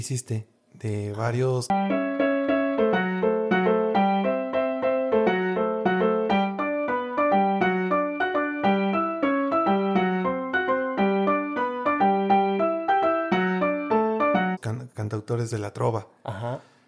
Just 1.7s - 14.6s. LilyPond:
\new Staff \with { instrumentName = "Grand piano" } { \time 4/4 \key g \major \tempo 4 = 205 <g g' g''>8 <cis' cis'' e''>4 <cis' cis'' e''>4 <cis' cis'' e''>4 <a a' c''>8 | <fis fis' fis''>4 <a a' c''>4 <fis fis' fis''>8 <a a' c''>4 <g g' g''>8~ | <g g' g''>8 <c' c'' e''>4 <c' c'' e''>4 <c' c'' e''>4 <a a' c''>8 | <fis fis' fis''>4 <a a' c''>4 <fis fis' fis''>8 <a a' c''>4 <g g' g''>8 |
r8 <d' d'' d'''>4 <b b' b''>4 <d' d'' d'''>8 <g g' g''>4 | <fis fis' fis''>4 <d' d'' d'''>4 <fis' fis'' fis'''>8 <d' d'' d'''>4 <g g' g''>8~ | <g g' g''>8 <e' e'' e'''>4 <cis' cis'' cis'''>4 <e' e'' e'''>8 <g g' g''>4 | <fis fis' fis''>4 <c' c'' c'''>4 <fis' fis'' fis'''>8 <c' c'' c'''>4 <g g' g''>8~ |
<g g' g''>8 <d' d'' d'''>4 <b b' b''>4 <d' d'' d'''>8 <g g' g''>4 | <g g' g''>4 <e' e'' e'''>4 <g' g'' g'''>8 <e' e'' e'''>4 <fis fis' fis''>8~ | <fis fis' fis''>8 <d' d'' d'''>4 <a a' a''>4 <d' d'' d'''>8 <fis fis' fis''>4 | }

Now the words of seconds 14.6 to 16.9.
cantautores de la trova. Ajá.